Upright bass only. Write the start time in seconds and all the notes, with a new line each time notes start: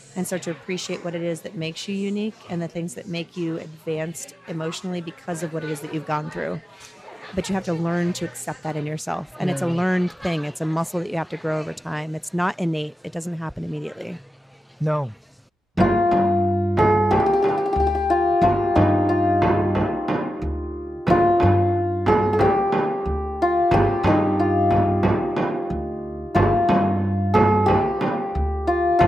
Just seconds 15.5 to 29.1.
15.77 G1
16.12 G2
17.76 D2
18.41 G1
18.76 G2
20.42 D2
21.08 G1
21.43 G2
23.06 D2
23.71 G1
24.03 G2
25.70 D2
26.35 G1
26.68 G2
28.35 D2
29.01 G1